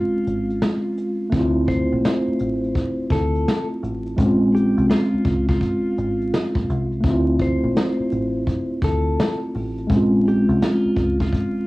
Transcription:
Already playing: G#3 C4 C#4 F4
0.27 G#1, closed hi-hat
0.50 closed hi-hat
0.62 snare, closed hi-hat
0.98 closed hi-hat
1.30 D2 A3 C4, kick, closed hi-hat
1.36 E4 F4
1.68 C5, kick, closed hi-hat
1.93 A#1
2.04 snare, closed hi-hat
2.28 muted fingered electric bass stroke
2.39 A1, closed hi-hat
2.64 closed hi-hat
2.75 kick, closed hi-hat
3.10 D2 A4, kick, closed hi-hat
3.35 closed hi-hat
3.48 snare, closed hi-hat
3.83 A1, closed hi-hat
4.06 closed hi-hat
4.17 A#1 G#3 C4, kick, closed hi-hat
4.23 C#4 F4
4.55 G4, closed hi-hat
4.78 C2, closed hi-hat
4.90 F4, snare, closed hi-hat
5.13 muted fingered electric bass stroke
5.25 C#2, kick, closed hi-hat
5.49 F4, kick, closed hi-hat
5.61 kick, closed hi-hat
5.98 G#1, closed hi-hat
6.21 closed hi-hat
6.34 snare, closed hi-hat
6.55 A#1, kick
6.70 C2, closed hi-hat
6.92 closed hi-hat
7.01 D2 A3 C4, kick
7.05 E4, closed hi-hat
7.10 F4
7.39 C5, kick, closed hi-hat
7.64 A#1
7.76 snare, closed hi-hat
8.00 muted fingered electric bass stroke
8.11 A1, closed hi-hat
8.47 kick, closed hi-hat
8.82 D2 A4, kick, closed hi-hat
9.20 snare, closed hi-hat
9.55 A1, open hi-hat
9.78 closed hi-hat
9.87 A#1 G#3 C4, kick
9.91 C#4, closed hi-hat
9.97 F4
10.28 G4, closed hi-hat
10.49 C2, closed hi-hat
10.62 F4, snare, closed hi-hat
10.85 muted fingered electric bass stroke
10.96 C#2, kick, closed hi-hat
11.20 F4, kick
11.33 kick, closed hi-hat

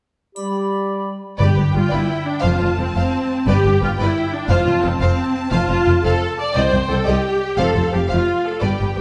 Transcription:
0.35 G3 G4 D5 B5, triangle
1.38 G1 G2 G4 B4 D5 G5
1.55 G1 B4
1.59 G2
1.72 G1 F4 G4 B4
1.76 G2
1.89 G1 E4 B4 D5
1.93 G2
2.26 D4
2.41 F1 F4 C5 F5 A5
2.45 F2
2.58 F1 C5
2.62 F2
2.77 F1 F2 C4 A4 C5
2.95 F1 F2 C4 C5 F5
3.47 G1 G2 G4 B4 D5 G5
3.64 G1 G2 B4
3.81 G1 G2 F4 G4 B4
3.98 G1 G2 E4 B4 D5
4.33 D4
4.49 F1 F2 F4 C5 F5 A5
4.66 F1 F2 C5
4.82 F1 F2 C4 A4 C5
5.00 F1 F2 C4 C5 F5
5.51 F1 F2 F4 C5 F5
5.69 F1 F2 C5
5.86 F1 F2 A4 C5
6.04 F1 F2 A4 C5 F5
6.40 D5
6.54 C2 C5 D5 D#5 G5
6.71 C2 D5
6.89 C2 A4 C5 D5
7.05 C2 D5 D#5
7.09 G4
7.58 F1 F2 A4 C5 F5
7.75 F1 F2 C5
7.91 F1 F2 G4 A4 C5
8.08 F1 F2 F4 C5 F5
8.45 A4
8.60 G1 G2 G4 B4 D5 G5
8.81 G1 G2 B4
8.96 G4 B4

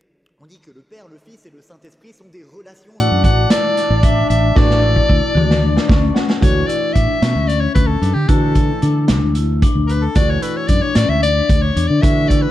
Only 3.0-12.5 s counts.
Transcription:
Already playing: E3 A3 D4 E4 F#4 F#5
3.11 F#2
3.24 A1 F#4 F#5, kick, closed hi-hat
3.50 E4 D5, snare, closed hi-hat
3.77 snare, closed hi-hat
3.90 A1
4.03 D4 E5, kick, closed hi-hat
4.29 A1 D4 E5, closed hi-hat
4.55 A1 E3 A3 D4 F#4 D5, kick, snare
4.70 snare
4.82 E4
4.96 kick
5.09 D2 E4, kick
5.35 D2 F#4, mid tom
5.50 snare
5.62 D4
5.77 snare
5.88 D2 C#4 D5, kick, snare
6.14 F#5, snare
6.30 snare
6.41 D2 E3 A3 D4 F#4 C#5, kick, closed hi-hat
6.67 E4 D5, closed hi-hat
6.93 A1 D4 E5, kick, closed hi-hat
7.22 B2 C#4, snare, closed hi-hat
7.35 D2
7.47 C#4 D5, closed hi-hat
7.60 C#5
7.74 D2 B4, kick, closed hi-hat
7.87 A4
8.02 F#2 D4, closed hi-hat
8.14 D3 G4
8.28 D3 E3 A3 D4 F#4 A4, kick, closed hi-hat
8.55 E4, kick, closed hi-hat
8.82 D3 D4, closed hi-hat
9.08 C#2 D4, snare, closed hi-hat
9.23 D2
9.35 E4, closed hi-hat
9.62 D4, kick, closed hi-hat
9.75 D2
9.87 A#4 B4, closed hi-hat
10.02 A4
10.15 D2 E3 A3 D4 F#4 D5, kick, closed hi-hat
10.30 C#5
10.42 E4 B4, closed hi-hat
10.56 C#5
10.68 F#2 D4 D5, kick, closed hi-hat
10.82 C#5
10.95 A2 C#4 D5, snare, closed hi-hat
11.09 D2 E5
11.22 D4 D5, closed hi-hat
11.49 D2, kick, closed hi-hat
11.62 C#5
11.76 E2 D4, closed hi-hat
11.88 D3 D5
12.01 D3 E3 A3 D4 F#4 E5, kick, closed hi-hat
12.28 E4 D5, kick, closed hi-hat
12.42 B4

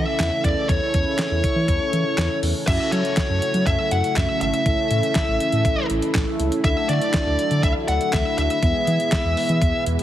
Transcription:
Already playing: C#3 E3 A3 C#4 E4 A4 E5
0.20 E2, snare, clap, closed hi-hat
0.44 E2 D5, kick, closed hi-hat
0.69 E2 C#5, kick, closed hi-hat
0.94 E2, kick, closed hi-hat
1.19 snare, clap, closed hi-hat
1.31 E2
1.44 kick, closed hi-hat
1.56 E3
1.68 E2, kick, closed hi-hat
1.93 E3, closed hi-hat
2.18 E2, snare, clap, closed hi-hat
2.43 E2, open hi-hat
2.67 F#2 C#3 F#3 A3 C#4 E4 F#4 A4 E5, kick, closed hi-hat, crash
2.92 F#3 C#5, closed hi-hat
3.05 closed hi-hat
3.17 kick, snare, clap, closed hi-hat
3.30 F#2
3.42 closed hi-hat
3.54 F#3, closed hi-hat
3.66 F#2 E5, kick, closed hi-hat
3.91 F#2 F#5, closed hi-hat
4.04 closed hi-hat
4.16 F#2 E5, kick, snare, clap, closed hi-hat
4.41 G#1 E5, closed hi-hat
4.54 closed hi-hat
4.66 A1 E3 C#4 E4 A4, kick, closed hi-hat
4.91 A2, closed hi-hat
5.03 closed hi-hat
5.15 kick, snare, clap, closed hi-hat
5.28 A1
5.40 closed hi-hat
5.52 A2, closed hi-hat
5.65 A1, kick, closed hi-hat
5.90 A1, closed hi-hat
6.02 closed hi-hat
6.15 A1, kick, snare, clap, closed hi-hat
6.39 C#2, closed hi-hat
6.52 closed hi-hat
6.64 D2 D3 D4 F#4 A4 E5, kick, closed hi-hat
6.89 D3 D5, closed hi-hat
7.02 closed hi-hat
7.14 kick, snare, clap, closed hi-hat
7.26 D2
7.39 closed hi-hat
7.51 D3, closed hi-hat
7.63 D2 E5, kick, closed hi-hat
7.88 D2 F#5, closed hi-hat
8.01 closed hi-hat
8.13 D2 E5, kick, snare, clap, closed hi-hat
8.38 D2 E5, closed hi-hat
8.50 closed hi-hat
8.63 E2 B2 E3 G#3 B3 E4 G#4, kick, closed hi-hat
8.87 E3, closed hi-hat
9.00 closed hi-hat
9.12 kick, snare, clap, closed hi-hat
9.25 E2
9.37 open hi-hat
9.49 E3, closed hi-hat
9.62 E2, kick, closed hi-hat
9.86 E2, closed hi-hat
9.99 closed hi-hat

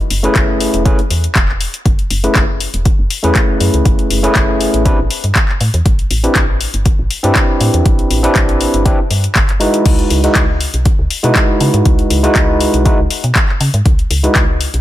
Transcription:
0.10 F#1, open hi-hat
0.23 A3 C#4 E4 G#4 B4, closed hi-hat
0.35 F#1, kick, clap, closed hi-hat
0.60 open hi-hat
0.74 E1, closed hi-hat
0.85 A3 C#4 E4 G#4 B4, kick, closed hi-hat
0.99 closed hi-hat
1.10 E2, open hi-hat
1.24 closed hi-hat
1.35 E1, kick, clap, closed hi-hat
1.49 clap
1.61 open hi-hat
1.74 closed hi-hat
1.85 F#1, kick, closed hi-hat
1.99 closed hi-hat
2.10 F#1, open hi-hat
2.23 A3 C#4 E4 G#4 B4, closed hi-hat
2.35 F#1, kick, clap, closed hi-hat
2.60 open hi-hat
2.74 E1, closed hi-hat
2.85 kick, closed hi-hat
2.99 F#1
3.10 open hi-hat
3.23 E2 A3 C#4 E4 G#4 B4, closed hi-hat
3.35 kick, clap, closed hi-hat
3.60 F#2, open hi-hat
3.74 C#2, closed hi-hat
3.85 F#1, kick, closed hi-hat
3.99 closed hi-hat
4.11 F#1, open hi-hat
4.23 A3 C#4 E4 G#4 B4, closed hi-hat
4.35 F#1, kick, clap, closed hi-hat
4.61 open hi-hat
4.74 A1, closed hi-hat
4.85 C4 D4 E4 G4 B4, kick, closed hi-hat
4.99 A1
5.11 open hi-hat
5.24 G2, closed hi-hat
5.35 kick, clap, closed hi-hat
5.49 clap
5.61 A2, open hi-hat
5.74 E2, closed hi-hat
5.86 A1, kick, closed hi-hat
5.99 closed hi-hat
6.11 A1, open hi-hat
6.23 C4 D4 E4 G4 B4, closed hi-hat
6.35 A1, kick, clap, closed hi-hat
6.61 open hi-hat
6.74 G1, closed hi-hat
6.86 kick, closed hi-hat
6.99 A1
7.11 open hi-hat
7.23 G2 C4 D4 E4 G4 B4, closed hi-hat
7.35 kick, clap, closed hi-hat
7.61 A2, open hi-hat
7.74 E2, closed hi-hat
7.86 A1, kick, closed hi-hat
7.99 closed hi-hat
8.11 A1, open hi-hat
8.23 C4 D4 E4 G4 B4, closed hi-hat
8.35 A1, kick, clap, closed hi-hat
8.49 closed hi-hat
8.61 open hi-hat
8.74 G1, closed hi-hat
8.85 C4 D4 E4 G4 B4, kick, closed hi-hat
9.11 G2, open hi-hat
9.24 closed hi-hat
9.35 G1, kick, clap, closed hi-hat
9.49 clap, closed hi-hat
9.60 G#3 D#4 E4 F#4 B4, open hi-hat
9.74 closed hi-hat
9.86 C#2, kick, closed hi-hat, crash
9.99 closed hi-hat
10.10 C#2, open hi-hat
10.23 G#3 D#4 E4 F#4 B4, closed hi-hat
10.35 C#2, kick, clap, closed hi-hat
10.61 open hi-hat
10.74 B1, closed hi-hat
10.85 kick, closed hi-hat
10.99 C#2
11.11 open hi-hat
11.23 B2 G#3 D#4 E4 F#4 B4, closed hi-hat
11.35 kick, clap, closed hi-hat
11.61 C#3, open hi-hat
11.74 G#2, closed hi-hat
11.85 C#2, kick, closed hi-hat
11.99 closed hi-hat
12.10 C#2, open hi-hat
12.23 G#3 D#4 E4 F#4 B4, closed hi-hat
12.35 C#2, kick, clap, closed hi-hat
12.61 open hi-hat
12.74 B1, closed hi-hat
12.85 G#3 D#4 E4 F#4 B4, kick, closed hi-hat
12.99 C#2
13.11 open hi-hat
13.24 B2, closed hi-hat
13.35 kick, clap, closed hi-hat
13.49 clap
13.60 C#3, open hi-hat
13.74 G#2, closed hi-hat
13.86 C#2, kick, closed hi-hat
13.99 closed hi-hat
14.10 C#2, open hi-hat
14.23 G#3 D#4 E4 F#4 B4, closed hi-hat
14.35 C#2, kick, clap, closed hi-hat
14.61 open hi-hat
14.74 B1, closed hi-hat

